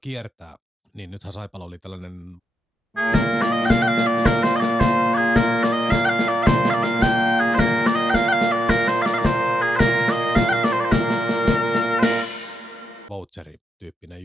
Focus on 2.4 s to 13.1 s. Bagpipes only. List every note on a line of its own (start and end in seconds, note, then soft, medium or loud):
2.97 12.20 A#2 medium
2.97 12.20 A#3 medium
2.97 3.14 G#4 medium
3.14 3.41 A#4 medium
3.41 3.52 D5 medium
3.52 3.65 D#5 medium
3.65 3.70 G5 medium
3.70 3.82 F5 loud
3.82 3.88 G5 medium
3.88 4.06 F5 loud
4.06 4.26 D5 medium
4.26 4.43 A#4 medium
4.43 4.56 C5 medium
4.56 4.60 D#5 medium
4.60 4.79 D5 medium
4.79 5.14 C5 medium
5.14 5.36 G#4 medium
5.14 5.17 D5 medium
5.36 5.63 A#4 loud
5.63 5.73 D5 medium
5.73 5.90 D#5 medium
5.90 6.05 F5 loud
6.05 6.09 G5 loud
6.09 6.28 F5 loud
6.28 6.43 D5 medium
6.43 6.70 C5 medium
6.43 6.46 F5 medium
6.70 6.83 D5 medium
6.70 6.74 F5 medium
6.83 7.02 F5 medium
7.02 7.40 G5 loud
7.40 7.54 G#4 medium
7.54 7.59 C5 medium
7.59 7.86 A#4 medium
7.86 7.95 D5 medium
7.95 8.10 D#5 medium
8.10 8.15 G5 medium
8.15 8.28 F5 loud
8.28 8.32 G5 loud
8.32 8.52 F5 loud
8.52 8.69 D5 medium
8.69 8.88 A#4 medium
8.88 9.02 C5 medium
9.02 9.14 D5 medium
9.02 9.06 F5 medium
9.14 9.18 F5 medium
9.18 9.25 D5 medium
9.25 9.62 C5 loud
9.62 9.76 G#4 medium
9.76 10.09 A#4 medium
9.76 9.79 C5 medium
10.10 10.15 D#5 medium
10.15 10.35 D#5 medium
10.35 10.49 F5 loud
10.49 10.64 F5 medium
10.49 10.53 G5 medium
10.64 10.72 D5 loud
10.72 10.80 C5 medium
10.80 10.84 D5 medium
10.84 10.91 C5 medium
10.91 11.99 A#4 medium
11.99 12.03 C5 medium
12.03 12.20 A#4 medium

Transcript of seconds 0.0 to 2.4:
kiertää, niin nythän Saipalo oli tällainen